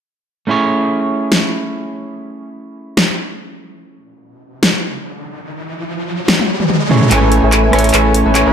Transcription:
0.47 clean electric guitar A3 C#4 E4 G#4 C#5
1.32 snare
2.97 snare
3.80 riser
4.63 snare
6.28 snare, high tom
6.39 high tom
6.60 mid tom
6.70 mid tom
6.89 clean electric guitar A3 C#4 E4 G#4 C#5, mid tom
7.01 mid tom
7.09 sub bass A1, clean electric guitar A3 C#4 E4 G#5, string section A3 C#4, supersaw synth A3 A4 B4 C#5 G#5, harp G#4, clap, closed hi-hat, riser
7.13 clean electric guitar C#5
7.22 harp A4
7.32 harp C#5, closed hi-hat
7.43 sub bass A1, supersaw synth A3 A4 B4 C#5 G#5, harp E5
7.52 harp G#5, clap, closed hi-hat
7.63 harp E5
7.71 sub bass A1, clean electric guitar A3 C#4 E4 G#5, supersaw synth A3 A4 B4 C#5 G#5, harp C#5, cross-stick, closed hi-hat
7.75 clean electric guitar C#5, closed hi-hat
7.84 harp A4, closed hi-hat
7.89 closed hi-hat
7.94 sub bass A1, supersaw synth A3 A4 B4 C#5 G#5, harp G#4, clap, closed hi-hat
8.05 harp A4
8.14 harp C#5, closed hi-hat
8.26 sub bass A1, supersaw synth A3 A4 B4 C#5 G#5, harp E5
8.34 clean electric guitar A3 C#4 E4 C#5 G#5, harp G#5, clap, closed hi-hat
8.46 sub bass A1, supersaw synth A3 A4 B4 C#5 B5, harp E5

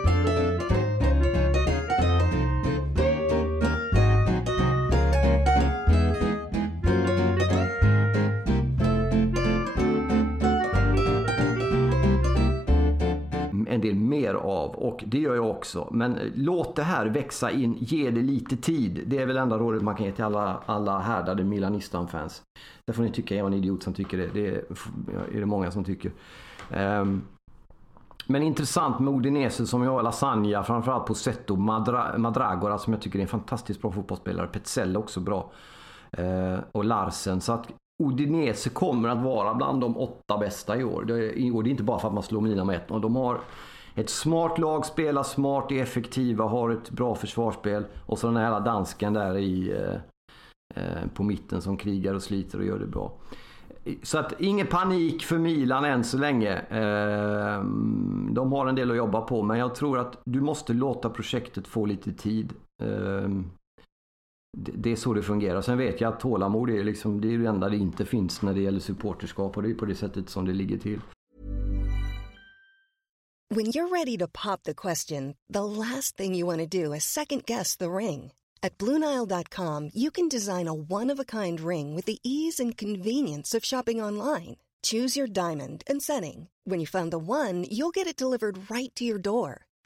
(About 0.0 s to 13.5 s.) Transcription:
0.04 upright bass F2, steel-string acoustic guitar F3 C4 D4 A4 F5, clarinet A4
0.24 clarinet A4, steel-string acoustic guitar E5
0.36 steel-string acoustic guitar F3 C4 D4 A4
0.58 clarinet F4, steel-string acoustic guitar D5
0.69 upright bass G#2, steel-string acoustic guitar D#3 F#3 C4 D#4 G#4, clarinet D#4
0.74 steel-string acoustic guitar C5
1.00 upright bass C#2, steel-string acoustic guitar C#3 F3 C#4 D#4 G#4 C5, clarinet D#4
1.20 clarinet F4, steel-string acoustic guitar C#5
1.33 upright bass C#2, steel-string acoustic guitar C#3 F3 C#4 D#4 G#4
1.54 clarinet F#4, steel-string acoustic guitar D#5
1.66 upright bass D#2, steel-string acoustic guitar C#3 F3 C#4 D#4 G#4 F5, clarinet G#4
1.88 clarinet A#4, steel-string acoustic guitar F#5
1.98 upright bass F2, steel-string acoustic guitar F3 C4 D#4 A4 D#5, clarinet A4
2.19 clarinet D#4, steel-string acoustic guitar C5
2.31 upright bass C2, steel-string acoustic guitar F3 C4 D#4 A4
2.63 upright bass C#2, steel-string acoustic guitar F3 C4 D#4 A4
2.95 upright bass D#2, steel-string acoustic guitar D#3 A#3 C#4 G4 A#4 C#5, clarinet G4
3.30 steel-string acoustic guitar D#3 A#3 C#4 G4 A#4
3.61 steel-string acoustic guitar D#3 A#3 C#4 G4 A#4 F5, clarinet A#4
3.92 upright bass G#1, steel-string acoustic guitar D#3 F#3 C4 D#4 G#4 D#5, clarinet F#4
4.25 upright bass A#1, steel-string acoustic guitar D#3 F#3 C4 D#4 G#4
4.46 clarinet F#4, steel-string acoustic guitar D#5
4.57 upright bass C2, steel-string acoustic guitar D#3 F#3 C4 D#4 G#4
4.89 upright bass C#2, steel-string acoustic guitar C#3 F3 G#3 A#3 C#4 F4 G#4 A#4 F5, clarinet G#4
5.12 clarinet C#5, steel-string acoustic guitar G#5
5.23 steel-string acoustic guitar C#3 F3 G#3 A#3 C#4 F4 G#4 A#4
5.45 clarinet A#4, steel-string acoustic guitar F#5
5.55 steel-string acoustic guitar C#3 F3 G#3 A#3 C#4 F4 G#4 A#4, clarinet G#4
5.60 steel-string acoustic guitar F5
5.87 upright bass E2, steel-string acoustic guitar E3 G#3 B3 D#4 G#4, clarinet G#4
5.93 steel-string acoustic guitar E5
6.10 clarinet G#4
6.14 steel-string acoustic guitar D#5
6.20 upright bass D#2, steel-string acoustic guitar E3 G#3 B3 D#4 G#4
6.52 upright bass E2, steel-string acoustic guitar E3 G#3 B3 D#4 G#4
6.83 upright bass F#2, steel-string acoustic guitar C#3 F3 F#3 A#3 F4 A#4, clarinet F4
6.87 steel-string acoustic guitar C#4 F#4 C5
7.04 clarinet F4, steel-string acoustic guitar C#5
7.17 steel-string acoustic guitar C#3 F3 F#3 A#3 C#4 F4 F#4 A#4
7.37 clarinet F#4, steel-string acoustic guitar D#5
7.48 steel-string acoustic guitar C#3 F3 F#3 A#3 C#4 F4 F#4 A#4, clarinet A#4
7.53 steel-string acoustic guitar F5
7.81 upright bass G#2, steel-string acoustic guitar D#3 G#3 C4 D#4 G#4
8.14 steel-string acoustic guitar D#3 G#3 C4 D#4 G#4
8.46 upright bass C2, steel-string acoustic guitar C3 G3 A#3 E4 G4
8.78 upright bass F1, steel-string acoustic guitar F3 A3 C4 E4 A4, clarinet A4
8.84 steel-string acoustic guitar E5
9.11 steel-string acoustic guitar F3 A3 C4 E4 A4
9.33 clarinet F4, steel-string acoustic guitar D5
9.43 steel-string acoustic guitar F3 A3 C4 E4 A4
9.65 clarinet E4, steel-string acoustic guitar C5
9.75 upright bass D2, steel-string acoustic guitar D3 A3 C4 F#4 A4, clarinet C4
9.79 steel-string acoustic guitar A4
10.09 steel-string acoustic guitar D3 A3 C4 F#4 A4
10.40 steel-string acoustic guitar D3 A3 C4 F#4 A4 F#5, clarinet A4
10.60 clarinet F#4
10.64 steel-string acoustic guitar D5
10.72 upright bass G1, steel-string acoustic guitar D3 F3 A#3 D4 G4 F5, clarinet A#4
10.93 clarinet G4
10.97 steel-string acoustic guitar E5
11.05 upright bass A1, steel-string acoustic guitar D3 F3 A#3 D4 G4
11.24 clarinet A#4, steel-string acoustic guitar G5
11.36 upright bass A#1, steel-string acoustic guitar D3 F3 A#3 D4 G4, clarinet A#4
11.41 steel-string acoustic guitar F5
11.56 clarinet G4
11.60 steel-string acoustic guitar E5
11.71 upright bass C2, steel-string acoustic guitar C3 G3 A#3 E4 G4
11.89 clarinet E4, steel-string acoustic guitar C5
12.02 steel-string acoustic guitar C3 G3 A#3 E4 G4
12.22 clarinet F4, steel-string acoustic guitar D5
12.35 steel-string acoustic guitar C3 G3 A#3 E4 G4 E5, clarinet G4
12.67 upright bass D2, steel-string acoustic guitar D3 F3 C4 D4 A4
13.00 steel-string acoustic guitar D3 F3 C4 D4 A4
13.32 steel-string acoustic guitar D3 F3 C4 D4 A4

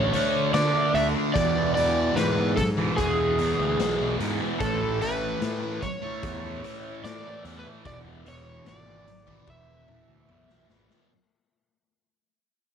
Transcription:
Already playing: distorted electric guitar A3 D4, electric slide guitar C#5
0.12 distorted electric guitar D3 A3 D4, closed hi-hat
0.53 distorted electric guitar D3 A3 D4, picked electric bass D3, electric slide guitar D5, snare, closed hi-hat
0.73 distorted electric guitar A3 D4
0.94 picked electric bass D2, distorted electric guitar D3 A3 D4, electric slide guitar E5, closed hi-hat
1.15 distorted electric guitar A3 D4
1.34 distorted electric guitar E2 B2, picked electric bass E2, electric slide guitar D5, kick, closed hi-hat
1.38 distorted electric guitar E3
1.55 distorted electric guitar B2 E3
1.75 distorted electric guitar E2 B2, electric slide guitar D5, closed hi-hat
1.79 distorted electric guitar E3
2.15 distorted electric guitar E2 B2 E3, picked electric bass G#2, electric slide guitar B4, snare, closed hi-hat
2.36 distorted electric guitar B2 E3
2.56 electric slide guitar A4, muted distorted electric guitar stroke, kick, closed hi-hat
2.77 distorted electric guitar B2 E3
2.97 picked electric bass E2, electric slide guitar G#4, kick, closed hi-hat
3.38 distorted electric guitar E2 B2 E3, closed hi-hat
3.59 picked electric bass D2
3.78 picked electric bass B1, distorted electric guitar E2 B2 E3, snare, closed hi-hat
3.99 distorted electric guitar B2 E3
4.19 distorted electric guitar E2 B2 E3, picked electric bass G#2, closed hi-hat
4.40 distorted electric guitar B2 E3
4.60 picked electric bass A1, distorted electric guitar A2 E3 A3, electric slide guitar A4, kick, closed hi-hat
4.81 distorted electric guitar E3 A3
5.01 distorted electric guitar A2 E3 A3, electric slide guitar B4, closed hi-hat
5.41 distorted electric guitar A2 E3 A3, picked electric bass A2, snare, closed hi-hat
5.61 distorted electric guitar E3 A3
5.82 electric slide guitar C#5, muted distorted electric guitar stroke, kick, closed hi-hat
6.02 distorted electric guitar E3 A3
6.23 picked electric bass E2, kick, closed hi-hat
6.62 distorted electric guitar A2 E3 A3, closed hi-hat
7.04 distorted electric guitar A2 E3 A3, picked electric bass A2, electric slide guitar D5, snare, closed hi-hat
7.24 distorted electric guitar E3 A3
7.44 picked electric bass E2, distorted electric guitar A2 E3 A3, closed hi-hat
7.59 electric slide guitar B4
7.64 distorted electric guitar E3 A3
7.84 picked electric bass E1, distorted electric guitar E2 B2 E3, electric slide guitar D5, kick, closed hi-hat
8.04 distorted electric guitar B2 E3
8.25 distorted electric guitar E2 B2 E3, electric slide guitar C#5, closed hi-hat
8.65 picked electric bass G#1, distorted electric guitar E2 B2 E3, electric slide guitar D5, snare, closed hi-hat
8.86 distorted electric guitar B2 E3
9.07 muted distorted electric guitar stroke, closed hi-hat
9.26 distorted electric guitar B2 E3, kick
9.47 picked electric bass E1, electric slide guitar E5, kick, high tom
9.87 distorted electric guitar E2 B2 E3, mid tom
10.08 picked electric bass D2
10.28 picked electric bass B1, distorted electric guitar E2 B2 E3, mid tom
10.48 distorted electric guitar B2 E3, snare
10.68 picked electric bass G#1, distorted electric guitar E2 B2 E3, snare
10.89 distorted electric guitar B2 E3, snare

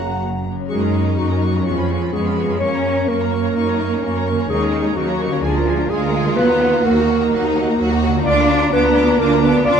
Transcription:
Already playing: double bass section F#1, cello section F#2, harp F#2 F#3 C#4 A#4, french horn section C#3 A#3, bassoon C#3, clarinet A#3, viola section F#4, violin section F#5 A#5, cor anglais F#5, flute A#5
0.52 harp F#2
0.56 harp F#3
0.60 harp C#4
0.65 clarinet G#4, harp A#4
0.69 double bass section F#2, cello section G#3, viola section A#3 F#4, violin section D#4 C#6
0.81 viola section C#4 A#4, violin section A#5
0.93 viola section A#3 F#4, violin section C#6
1.04 viola section C#4 A#4, violin section A#5
1.17 double bass section F#2, cello section F#3, viola section A#3 F#4, clarinet F#4, violin section C#6
1.29 viola section C#4 A#4, violin section A#5
1.41 viola section A#3 F#4, violin section C#6
1.48 harp F2
1.52 harp G#3, viola section C#4 A#4, violin section A#5
1.57 harp C#4
1.61 harp B4, violin section C#6
1.66 double bass section F2, cello section F3, viola section B3 G#4, violin section C#4, clarinet F4
1.77 viola section C#4 F4, violin section B5
1.89 viola section B3 G#4, violin section C#6
2.01 viola section C#4 F4, violin section B5
2.12 double bass section F2, cello section G#3, violin section B3 C#6, viola section B3 G#4, clarinet G#4
2.25 viola section C#4 F4, violin section B5
2.37 viola section B3 G#4, violin section C#6
2.43 harp F#2
2.48 harp A#3, viola section C#4 F4, violin section B5
2.52 harp C#4
2.57 violin section A#3, harp A#4, viola section A#4, clarinet C#5
2.61 double bass section F#2, viola section A#3, cello section C#4, violin section C#6
2.73 viola section C#4 C#5, violin section A#5
2.85 viola section A#3 A#4, violin section C#6
2.96 viola section C#4 C#5, violin section A#5
3.07 double bass section F#2, viola section A#3 A#4, cello section A#3, clarinet A#4, violin section C#6
3.20 viola section C#4 C#5, violin section A#5
3.31 viola section A#3 A#4, violin section C#6
3.44 viola section C#4 C#5, violin section A#5
3.55 double bass section F#2, viola section A#3 A#4, violin section D#4 C#6
3.67 viola section C#4 C#5, violin section A#5
3.78 viola section A#3 A#4, violin section C#6
3.89 viola section C#4 C#5, violin section A#5
4.02 double bass section F#2, viola section A#3 A#4, violin section C#4 C#6
4.14 viola section C#4 C#5, violin section A#5
4.26 viola section A#3 A#4, violin section C#6
4.32 harp D#3
4.36 harp A#3, viola section C#4 C#5, violin section A#5
4.41 harp C#4
4.45 harp A#4
4.50 double bass section D#2, timpani D#3, cello section G#3, violin section D#4 C#6, viola section D#4 A#4, clarinet G#4
4.62 viola section C#4 C#5, violin section A#5
4.73 viola section D#4 A#4, violin section C#6
4.84 viola section C#4 C#5, violin section A#5
4.96 double bass section D#2, cello section F#3, violin section A#3 C#6, viola section D#4 A#4, clarinet F#4
5.08 viola section C#4 C#5, violin section A#5
5.20 viola section D#4 A#4, violin section C#6
5.26 harp D3
5.31 harp A#3, viola section C#4 C#5, violin section A#5
5.35 harp F4
5.40 double bass section D2, violin section D4 G#5, harp G#4
5.44 cello section F3, viola section G#3 G#4, clarinet F4
5.56 viola section A#3 A#4, violin section A#5
5.67 viola section G#3 G#4, violin section G#5
5.79 viola section A#3 A#4, violin section A#5
5.90 double bass section D2, viola section G#3 G#4, cello section G#3, violin section F4 G#5, clarinet G#4
6.01 viola section A#3 A#4, violin section A#5
6.13 viola section G#3 G#4, violin section G#5
6.21 harp D#3, viola section A#3 A#4
6.25 harp A#3, violin section A#5
6.30 harp D#4
6.34 double bass section D#2, viola section F#3 F#4, harp F#4, clarinet B4
6.38 timpani D#3, cello section B3, violin section F#5
6.49 viola section A#3 D#4, violin section A#5
6.60 viola section F#3 F#4, violin section F#5
6.72 viola section A#3 D#4, violin section A#5
6.83 double bass section D#2, viola section F#3 F#4, cello section A#3, violin section F#4 F#5, clarinet A#4
6.97 viola section A#3 D#4, violin section A#5
7.07 viola section F#3 F#4, violin section F#5
7.20 viola section A#3 D#4, violin section A#5
7.31 double bass section D#2, viola section F#3 F#4, violin section D#4 F#5
7.43 viola section A#3 D#4, violin section A#5
7.55 viola section F#3 F#4, violin section F#5
7.68 viola section A#3 D#4, violin section A#5
7.79 double bass section D#2, viola section F#3 F#4, violin section F#4 F#5
7.91 viola section A#3 D#4, violin section A#5
8.02 viola section F#3 F#4, violin section F#5
8.08 harp D3
8.12 harp A#3, viola section A#3 D#4
8.16 harp F4, violin section A#5
8.25 double bass section D2, viola section D4 F4, cello section D4, violin section F4 D6, clarinet D5
8.37 viola section A#3 D4, violin section A#5
8.50 viola section D4 F4, violin section D6
8.61 viola section A#3 D4, violin section A#5
8.73 double bass section D2, cello section B3, violin section D4 D6, viola section D4 F4, clarinet B4
8.85 viola section A#3 D4, violin section A#5
8.97 viola section D4 F4, violin section D6
9.09 viola section A#3 D4, violin section A#5
9.19 double bass section D2, cello section A#3, viola section D4 F4, clarinet A#4, violin section D6
9.33 viola section A#3 D4, violin section A#5
9.43 cello section B3, viola section D4 F4, clarinet B4, violin section D6
9.57 viola section A#3 D4, violin section A#5
9.66 double bass section D2, cello section D4, viola section D4 F4, violin section F4 D6, clarinet D5

